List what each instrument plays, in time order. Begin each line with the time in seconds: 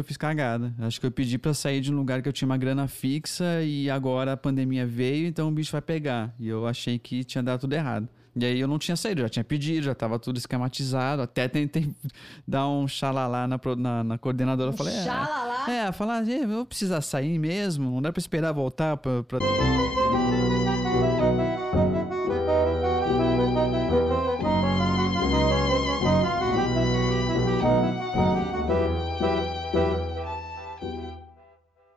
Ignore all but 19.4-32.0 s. Already playing: grand piano G1 G2 E3 G3 C4 G4, double bass G1, violin C6
19.41 bandoneon C5 C6
19.58 grand piano C2 C3 E3 G3 C4 G4, double bass C2, bandoneon A4 A5
19.78 bandoneon B4 B5
19.86 double bass A1
19.91 grand piano G#1
19.96 grand piano A1, bandoneon C5 C6
20.05 grand piano A#1
20.09 double bass B1, grand piano B1 B2 E3 G3 B3, violin B5
20.13 grand piano G4, bandoneon G4 G5
20.31 bandoneon A4 A5
20.49 bandoneon B4 B5
20.66 bandoneon G4 G5
20.85 bandoneon F#4 F#5
20.92 double bass B1, grand piano B1 B2 E3 G3 B3 G4
21.02 bandoneon E4 E5
21.19 double bass B1, grand piano B1 B2 D#3 F#3 B3 F#4, bandoneon D#4 D#5, violin F#5
21.38 bandoneon E4 E5
21.56 bandoneon F#4 F#5
21.72 double bass F#1, grand piano F#1 F#2 D#3 F#3 B3 F#4, bandoneon D#4 D#5
21.93 bandoneon E4 E5
22.10 bandoneon F#4 F#5
22.24 grand piano E2 E3 G3 B3 G4, double bass E2, violin G5
22.29 bandoneon B3 B4
22.47 bandoneon D#4 D#5
22.65 bandoneon E4 E5
22.83 bandoneon F#4 F#5
23.01 bandoneon G4 G5
23.06 grand piano B1 B2 E3 G3 B3 G4, double bass B1
23.19 bandoneon E4 E5
23.38 bandoneon B3 B4
23.55 bandoneon D#4 D#5
23.73 bandoneon E4 E5
23.88 double bass E2, grand piano E2 E3 G3 B3 G4, bandoneon B4
23.92 bandoneon B3
24.09 bandoneon C4 C5
24.27 bandoneon B3 B4
24.39 double bass F#1, grand piano F#2 C#3 F#3 A#3 F#4, violin C6
24.44 bandoneon D#4 D#5
24.62 bandoneon C#4 C#5
24.80 bandoneon F4 F5
24.97 bandoneon F#4 F#5
25.15 bandoneon F4 F5
25.20 grand piano C#2 C#3 F#3 A#3 F#4, double bass C#2
25.33 bandoneon D#4 D#5
25.50 bandoneon C#4 C#5
25.69 bandoneon C4 C5
25.88 bandoneon C#4 C#5
26.01 double bass F#1, grand piano F#2 C#3 F#3 A#3 F#4
26.05 bandoneon D#4 D#5
26.23 bandoneon F4 F5
26.28 double bass A1
26.35 grand piano G#1
26.40 grand piano A1, bandoneon F#4 F#5
26.48 grand piano A#1
26.53 double bass B1, grand piano B1 B2 E3 G3 B3 G4, violin B5
26.57 bandoneon G4 G5
26.75 bandoneon E4 E5
26.93 bandoneon F#4 F#5
27.10 bandoneon G4 G5
27.28 bandoneon E4 E5
27.34 double bass B1, grand piano B1 B2 E3 G3 B3 G4
27.46 bandoneon G4 G5
27.60 double bass B1, grand piano B1 B2 D#3 A3 B3 F#4, bandoneon D#4, violin F#5
27.64 bandoneon D#5
27.82 bandoneon E4 E5
28.00 bandoneon F#4 F#5
28.14 double bass F#1, grand piano F#1 F#2 D#3 A3 B3 F#4, bandoneon D#4 D#5
28.34 bandoneon G4 G5
28.41 double bass D2
28.48 grand piano C#2
28.53 grand piano D2, bandoneon F#4 F#5
28.61 grand piano D#2
28.68 double bass E2, grand piano E3 F#3 G3, bandoneon G4 B4 E5, violin G5
29.20 double bass E2, grand piano E3 F#3 G3, bandoneon G4 B4 E5
29.73 double bass E2, grand piano E3 F#3 G3, bandoneon G4 B4 E5
30.27 violin A5
30.81 double bass E2, grand piano E2 G3 E4 F#4, violin G5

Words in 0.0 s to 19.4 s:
fiz cagada. Acho que eu pedi para sair de um lugar que eu tinha uma grana fixa e agora a pandemia veio, então o bicho vai pegar. E eu achei que tinha dado tudo errado. E aí eu não tinha saído, já tinha pedido, já tava tudo esquematizado. Até tentei dar um xalalá na, na, na coordenadora. Um falei, xalalá? É, é falar, eu vou precisar sair mesmo, não dá pra esperar voltar, pra, pra